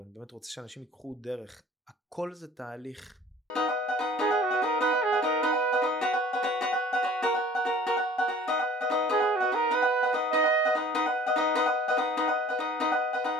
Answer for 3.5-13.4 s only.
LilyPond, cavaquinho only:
\new Staff \with { instrumentName = "Cavaquinho" } { \time 6/8 \key b \major \tempo 4. = 97 <dis' b' dis'' fis''>16 <b' dis'' fis''>8 <b' dis'' fis''>16 <dis' b' dis'' fis''>8 <dis' b' dis'' fis''>16 <b' dis'' fis''>8 <b' dis'' fis''>16 <dis' b' dis'' fis''>8 | <dis' b' dis'' fis''>16 <b' dis'' fis''>8 <b' dis'' fis''>16 <dis' b' dis'' fis''>8 <dis' b' dis'' fis''>16 <b' dis'' fis''>8 <b' dis'' fis''>16 <dis' b' dis'' fis''>8 | <fis' b' cis'' fis''>16 <b' cis'' fis''>8 <b' cis'' fis''>16 <fis' b' cis'' fis''>8 <fis' b' cis'' fis''>16 <b' cis'' fis''>8 <b' cis'' fis''>16 <fis' b' cis'' fis''>8 | <fis' ais' cis'' fis''>16 <ais' cis'' fis''>8 <ais' cis'' fis''>16 <fis' ais' cis'' fis''>8 <fis' ais' cis'' fis''>16 <ais' cis'' fis''>8 <ais' cis'' fis''>16 <fis' ais' cis'' fis''>8 |
<dis' b' dis'' fis''>16 <b' dis'' fis''>8 <b' dis'' fis''>16 <dis' b' dis'' fis''>8 <dis' b' dis'' fis''>16 <b' dis'' fis''>8 <b' dis'' fis''>16 <dis' b' dis'' fis''>8 | <dis' b' dis'' fis''>16 <b' dis'' fis''>8 <b' dis'' fis''>16 <dis' b' dis'' fis''>8 <dis' b' dis'' fis''>16 <b' dis'' fis''>8 <b' dis'' fis''>16 <dis' b' dis'' fis''>8 | <dis' b' dis'' fis''>16 <b' dis'' fis''>8 <b' dis'' fis''>16 <dis' b' dis'' fis''>8 <dis' b' dis'' fis''>16 <b' dis'' fis''>8 <b' dis'' fis''>16 <dis' b' dis'' fis''>8 | <dis' b' dis'' fis''>16 <b' dis'' fis''>8 <b' dis'' fis''>16 <dis' b' dis'' fis''>8 <dis' b' dis'' fis''>16 <b' dis'' fis''>8 <b' dis'' fis''>16 <dis' b' dis'' fis''>8 | }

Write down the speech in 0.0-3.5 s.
אני באמת רוצה שאנשים ייקחו דרך, הכל זה תהליך,